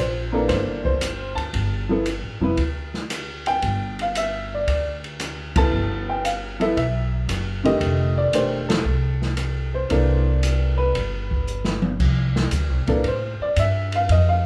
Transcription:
0.00 0.45 A#1 medium
0.00 0.30 C5 medium
0.32 0.98 E3 medium
0.32 0.98 A#3 medium
0.32 0.98 D4 medium
0.32 0.99 A4 medium
0.32 0.49 A#4 medium
0.48 1.33 G1 medium
0.48 0.83 C5 medium
0.48 kick soft
0.48 snare soft
0.48 ride medium
0.85 1.33 C5 medium
0.85 kick soft
1.01 cross-stick medium
1.01 hi-hat pedal medium
1.01 ride medium
1.35 1.52 D2 medium
1.35 1.85 A5 medium
1.35 ride soft
1.53 2.19 G1 medium
1.53 kick soft
1.53 ride medium
1.89 2.04 F3 medium
1.89 2.04 B3 medium
1.89 2.05 E4 soft
1.89 2.05 A4 medium
2.06 hi-hat pedal soft
2.06 ride medium
2.22 2.39 A1 medium
2.40 2.57 F1 medium
2.40 2.56 F3 medium
2.40 2.57 B3 medium
2.40 2.57 E4 medium
2.40 2.57 B4 medium
2.57 3.58 D2 medium
2.57 kick soft
2.57 ride soft
2.94 snare soft
3.10 cross-stick medium
3.10 hi-hat pedal medium
3.10 ride medium
3.46 3.95 G5 loud
3.46 ride soft
3.62 4.63 G1 medium
3.62 kick soft
3.62 ride medium
3.99 4.17 F5 medium
3.99 ride soft
4.15 4.50 E5 medium
4.15 hi-hat pedal medium
4.15 ride medium
4.54 4.67 D5 medium
4.67 5.68 D2 medium
4.67 5.01 D5 medium
4.67 kick soft
4.67 ride medium
5.04 ride soft
5.20 cross-stick medium
5.20 hi-hat pedal medium
5.20 ride medium
5.55 6.21 F3 medium
5.55 6.21 B3 medium
5.55 6.21 E4 medium
5.55 6.22 A4 medium
5.55 6.10 A5 loud
5.55 kick medium
5.55 ride medium
5.71 6.72 G1 medium
6.09 6.25 G5 medium
6.24 6.33 F5 medium
6.24 hi-hat pedal medium
6.24 ride medium
6.60 6.75 F3 medium
6.60 6.75 B3 medium
6.60 6.75 E4 medium
6.60 6.75 A4 medium
6.60 6.75 E5 medium
6.60 ride soft
6.76 7.25 B1 medium
6.76 7.10 E5 medium
6.76 kick soft
6.76 ride soft
7.28 7.77 F#1 medium
7.28 cross-stick medium
7.28 hi-hat pedal medium
7.28 ride medium
7.64 8.30 D3 medium
7.64 8.29 D#3 medium
7.64 8.30 A3 medium
7.64 8.31 G4 medium
7.64 8.14 D#5 medium
7.64 ride soft
7.80 8.29 F1 medium
7.80 kick soft
7.80 ride medium
8.18 8.34 D5 medium
8.32 8.81 E1 medium
8.32 8.66 D#3 medium
8.32 8.66 A3 soft
8.32 8.66 D4 soft
8.32 8.67 G4 medium
8.32 8.71 C5 medium
8.32 hi-hat pedal medium
8.32 ride medium
8.69 9.70 A4 medium
8.69 snare medium
8.69 ride medium
8.84 9.86 C2 medium
9.22 snare soft
9.37 cross-stick medium
9.37 hi-hat pedal soft
9.37 ride medium
9.74 10.39 C5 medium
9.89 10.91 C2 medium
9.89 10.94 E3 medium
9.89 10.95 A#3 medium
9.89 10.95 D4 medium
9.89 10.96 A4 medium
9.89 kick soft
9.89 ride medium
10.43 hi-hat pedal medium
10.43 ride medium
10.77 11.79 B4 medium
10.95 11.96 G1 medium
10.95 kick soft
10.95 ride medium
11.31 kick soft
11.47 hi-hat pedal soft
11.65 snare medium
11.82 mid tom medium
11.99 12.50 C2 medium
11.99 kick medium
11.99 crash medium
12.36 snare medium
12.51 12.69 D2 medium
12.51 kick soft
12.51 hi-hat pedal medium
12.51 ride medium
12.69 12.86 C2 soft
12.87 13.03 A#1 medium
12.87 13.02 E3 medium
12.87 13.03 A#3 medium
12.87 13.03 D4 medium
12.87 13.03 A4 medium
12.87 kick medium
12.87 ride soft
13.04 13.38 A2 medium
13.04 13.41 C5 medium
13.04 kick soft
13.04 ride soft
13.40 13.57 D5 medium
13.40 muted upright bass stroke soft
13.56 14.08 G2 medium
13.56 13.93 E5 medium
13.56 kick soft
13.56 hi-hat pedal soft
13.56 ride medium
13.92 14.10 F5 medium
13.92 ride soft
14.09 14.46 F2 medium
14.09 14.27 D#5 medium
14.09 kick soft
14.09 ride medium
14.29 14.45 F5 medium

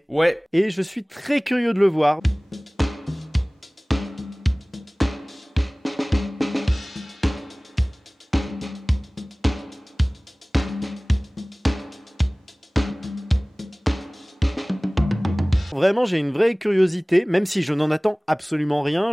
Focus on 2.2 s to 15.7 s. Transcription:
2.24 kick loud
2.24 closed hi-hat medium
2.24 muted conga medium
2.52 closed hi-hat medium
2.52 muted conga medium
2.66 closed hi-hat soft
2.79 kick loud
2.79 snare loud
2.79 clap loud
2.79 high conga medium
3.06 open hi-hat medium
3.06 low conga medium
3.21 closed hi-hat soft
3.34 kick loud
3.34 closed hi-hat medium
3.63 closed hi-hat medium
3.77 closed hi-hat soft
3.91 kick loud
3.91 snare loud
3.91 clap medium
3.91 high conga medium
4.05 closed hi-hat soft
4.18 closed hi-hat medium
4.18 high conga medium
4.32 closed hi-hat soft
4.46 kick loud
4.46 closed hi-hat medium
4.46 muted conga medium
4.61 closed hi-hat soft
4.74 closed hi-hat medium
4.74 muted conga medium
4.87 closed hi-hat medium
5.01 kick loud
5.01 snare loud
5.01 clap medium
5.01 high conga medium
5.28 open hi-hat medium
5.43 closed hi-hat soft
5.56 kick loud
5.56 snare medium
5.56 muted conga soft
5.85 snare medium
5.99 snare medium
6.12 kick loud
6.12 snare medium
6.12 high conga medium
6.40 snare loud
6.40 high conga medium
6.55 snare medium
6.68 kick loud
6.68 crash loud
6.68 muted conga medium
6.83 closed hi-hat soft
6.96 closed hi-hat medium
6.96 muted conga medium
7.09 closed hi-hat soft
7.23 kick loud
7.23 snare loud
7.23 clap loud
7.23 high conga medium
7.37 closed hi-hat soft
7.50 closed hi-hat medium
7.65 closed hi-hat soft
7.77 kick loud
7.77 closed hi-hat medium
7.93 closed hi-hat soft
8.06 closed hi-hat medium
8.20 closed hi-hat soft
8.34 kick loud
8.34 snare loud
8.34 clap medium
8.34 high conga medium
8.48 high conga soft
8.61 snare soft
8.61 closed hi-hat medium
8.61 high conga medium
8.75 closed hi-hat soft
8.89 kick loud
8.89 closed hi-hat medium
8.89 muted conga medium
9.04 closed hi-hat soft
9.17 closed hi-hat medium
9.17 muted conga medium
9.31 closed hi-hat medium
9.44 kick loud
9.44 snare loud
9.44 clap medium
9.44 high conga medium
9.59 closed hi-hat soft
9.72 closed hi-hat medium
9.87 closed hi-hat soft
9.99 kick loud
9.99 closed hi-hat medium
9.99 muted conga soft
10.15 closed hi-hat soft
10.27 closed hi-hat medium
10.41 closed hi-hat medium
10.55 kick loud
10.55 snare loud
10.55 clap medium
10.55 high conga medium
10.69 closed hi-hat soft
10.69 high conga medium
10.82 snare soft
10.82 closed hi-hat medium
10.82 high conga medium
10.96 closed hi-hat soft
11.10 kick loud
11.10 closed hi-hat medium
11.10 muted conga medium
11.24 closed hi-hat soft
11.37 closed hi-hat medium
11.37 muted conga medium
11.52 closed hi-hat medium
11.66 kick loud
11.66 snare loud
11.66 clap loud
11.66 high conga medium
11.80 closed hi-hat soft
11.92 closed hi-hat medium
12.07 closed hi-hat soft
12.20 kick loud
12.20 closed hi-hat medium
12.20 muted conga soft
12.48 closed hi-hat medium
12.63 closed hi-hat soft
12.76 kick loud
12.76 snare loud
12.76 clap medium
12.76 high conga medium
12.90 closed hi-hat soft
12.90 high conga medium
13.03 closed hi-hat medium
13.03 high conga medium
13.17 closed hi-hat soft
13.31 kick loud
13.31 closed hi-hat medium
13.31 muted conga medium
13.59 closed hi-hat medium
13.59 muted conga medium
13.73 closed hi-hat soft
13.87 kick loud
13.87 snare loud
13.87 clap medium
13.87 high conga medium
14.01 closed hi-hat soft
14.13 open hi-hat medium
14.28 closed hi-hat soft
14.42 kick loud
14.42 snare medium
14.42 muted conga soft
14.57 snare medium
14.69 high tom medium
14.84 high tom medium
14.97 kick loud
14.97 mid tom loud
14.97 high conga medium
15.11 mid tom medium
15.25 floor tom loud
15.25 high conga medium
15.39 floor tom medium
15.53 kick loud
15.53 crash loud
15.53 muted conga medium
15.67 closed hi-hat soft

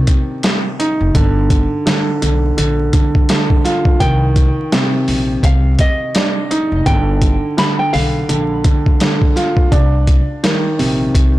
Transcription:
0.00 1.15 C3 medium
0.00 1.15 D#3 medium
0.00 1.15 D4 loud
0.07 kick loud
0.07 closed hi-hat medium
0.43 snare loud
0.43 closed hi-hat medium
0.79 1.15 D#4 medium
0.79 closed hi-hat medium
1.01 1.13 F1 medium
1.15 1.64 G1 loud
1.15 1.84 D3 loud
1.15 kick loud
1.15 closed hi-hat loud
1.50 kick medium
1.50 closed hi-hat medium
1.86 2.20 D3 medium
1.86 snare loud
1.86 closed hi-hat loud
2.22 2.53 B1 medium
2.22 2.56 D3 medium
2.22 closed hi-hat medium
2.57 2.89 A#1 medium
2.57 2.92 D3 medium
2.57 closed hi-hat loud
2.93 3.28 D3 medium
2.93 kick medium
2.93 closed hi-hat medium
3.15 kick loud
3.29 4.01 D3 medium
3.29 snare loud
3.29 closed hi-hat medium
3.50 kick medium
3.65 4.01 F4 loud
3.65 snare soft
3.65 closed hi-hat medium
3.85 kick loud
4.00 4.49 C2 loud
4.00 6.86 D#3 loud
4.00 5.39 G5 loud
4.00 kick loud
4.00 closed hi-hat loud
4.36 kick medium
4.36 closed hi-hat medium
4.72 6.86 C3 medium
4.72 snare loud
4.72 closed hi-hat loud
5.08 5.39 A#1 medium
5.08 open hi-hat medium
5.43 5.74 C2 medium
5.43 5.76 F5 medium
5.43 kick medium
5.43 closed hi-hat loud
5.79 6.33 D#5 medium
5.79 kick loud
5.79 closed hi-hat medium
6.15 6.86 D4 medium
6.15 snare loud
6.15 closed hi-hat medium
6.51 6.86 D#4 medium
6.51 closed hi-hat medium
6.72 6.84 F1 medium
6.86 7.35 G1 loud
6.86 7.56 D3 loud
6.86 7.54 G5 loud
6.86 kick loud
6.86 closed hi-hat loud
7.22 kick medium
7.22 closed hi-hat medium
7.57 7.92 D3 medium
7.57 7.77 B5 medium
7.57 snare loud
7.57 closed hi-hat medium
7.79 7.92 G5 medium
7.93 8.24 B1 medium
7.93 8.27 D3 medium
7.93 9.17 F5 medium
7.93 open hi-hat medium
8.29 8.60 A#1 medium
8.29 8.63 D3 medium
8.29 closed hi-hat loud
8.64 8.99 D3 medium
8.64 kick loud
8.64 closed hi-hat medium
8.86 kick loud
9.00 9.72 D3 medium
9.00 snare loud
9.00 closed hi-hat medium
9.22 kick loud
9.36 9.72 F4 medium
9.36 snare soft
9.36 closed hi-hat medium
9.57 kick loud
9.72 10.21 C2 loud
9.72 11.38 D4 loud
9.72 kick loud
9.72 closed hi-hat loud
10.07 kick medium
10.07 closed hi-hat medium
10.43 11.38 D#3 medium
10.43 snare loud
10.43 closed hi-hat loud
10.79 11.10 A#1 medium
10.79 11.38 C3 medium
10.79 open hi-hat medium
11.15 11.38 C2 medium
11.15 kick medium
11.15 closed hi-hat loud

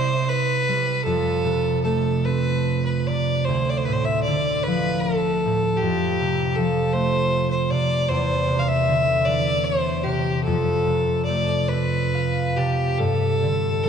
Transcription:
0.00 1.10 C3 medium
0.00 0.67 G3 soft
0.00 2.25 C4 soft
0.00 1.12 E4 medium
0.00 0.30 C5 medium
0.28 1.04 B4 medium
0.68 1.10 G3 soft
1.04 3.52 F2 medium
1.04 1.80 A4 medium
1.44 3.08 C3 soft
1.84 5.18 A3 soft
1.84 2.26 A4 medium
2.25 5.25 C4 soft
2.25 2.85 B4 medium
2.85 3.08 B4 medium
3.07 3.52 C3 soft
3.07 3.46 D5 medium
3.45 5.86 D2 soft
3.45 3.71 C5 medium
3.69 3.79 D5 medium
3.77 3.86 C5 medium
3.85 4.32 A2 soft
3.85 3.94 B4 medium
3.93 4.06 C5 medium
4.05 4.22 E5 medium
4.23 4.65 D5 medium
4.27 5.48 D3 soft
4.63 5.02 B4 medium
4.67 5.86 F3 soft
5.00 5.79 A4 medium
5.45 5.86 A2 soft
5.77 6.56 G4 medium
5.83 8.14 F2 medium
6.20 7.70 C3 soft
6.55 7.75 F3 soft
6.55 6.95 A4 medium
6.93 10.27 A3 medium
6.93 7.50 C5 medium
7.50 7.72 C5 medium
7.70 8.14 C3 soft
7.70 8.10 D5 medium
8.08 10.50 E2 medium
8.08 8.61 C5 medium
8.48 8.92 C3 soft
8.59 8.69 F5 medium
8.68 9.27 E5 medium
8.88 10.09 D3 medium
9.25 10.09 E3 medium
9.25 9.66 D5 medium
9.64 10.05 C5 medium
10.03 10.50 C3 soft
10.03 10.43 G4 medium
10.44 13.05 F2 medium
10.44 11.24 A4 medium
10.87 12.56 C3 soft
11.25 13.88 A3 soft
11.25 11.70 D5 medium
11.68 12.58 B4 medium
11.73 13.88 C4 soft
12.15 13.81 F5 soft
12.56 13.05 C3 soft
12.56 13.00 G4 medium
12.56 13.88 A5 soft
12.98 13.88 G2 medium
12.98 13.85 A4 medium
13.42 13.88 D3 soft
13.83 13.88 G3 soft
13.83 13.88 B4 medium

